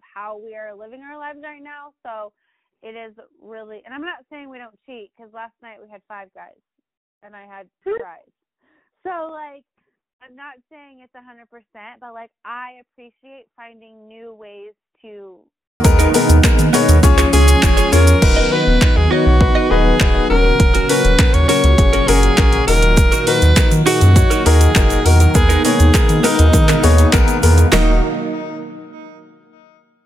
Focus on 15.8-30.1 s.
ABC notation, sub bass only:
X:1
M:4/4
L:1/16
Q:1/4=101
K:Ebm
V:1 name="Sub bass" clef=bass
E,,2 z E,, E, E, z E,, D,,2 D,,2 F,,,2 _F,,2 | ^D,,,2 z D,,, ^D,, D,, z =B,,,2 z D,,,2 D,,,2 E,,,2 | E,,,2 z E,,, E,, E,, z D,, G,,,2 G,,,2 B,,,2 E,,,2- | E,,,2 z E,, E, E, z G,,2 z E,,2 G,,,2 _F,,2 |
E,,2 z E,, E, E, z E,, E,2 E,,2 B,,, z _F,,2 | E,,,2 z12 z2 |]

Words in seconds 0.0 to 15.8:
how we are living our lives right now. So it is really, and I'm not saying we don't cheat because last night we had five guys and I had fries. Hmm. So like, I'm not saying it's a hundred percent, but like I appreciate finding new ways to